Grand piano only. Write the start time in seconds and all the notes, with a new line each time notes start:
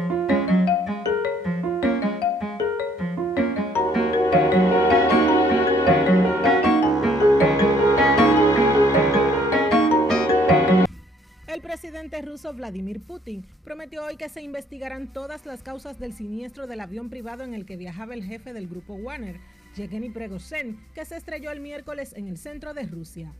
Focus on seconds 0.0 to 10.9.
0.10 F4
0.29 C#4
1.06 A#4
1.63 F4
1.83 C#4
2.60 A#4
3.17 F4
3.37 C#4
4.33 C#5
4.71 A#4
4.91 F#4
5.10 D#4
5.86 C#5
6.25 A#4
6.44 F#4
6.63 D#4
7.21 G#4
7.40 C#5
7.79 A#4
7.98 G#4
8.17 D#4
8.75 G#4
8.95 C#5
9.33 A#4
9.52 G#4
9.71 D#4
10.29 F#4
10.48 C#5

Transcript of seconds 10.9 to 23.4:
El presidente ruso Vladimir Putin prometió hoy que se investigarán todas las causas del siniestro del avión privado en el que viajaba el jefe del grupo Warner, Yevgeny Prigozhin, que se estrelló el miércoles en el centro de Rusia.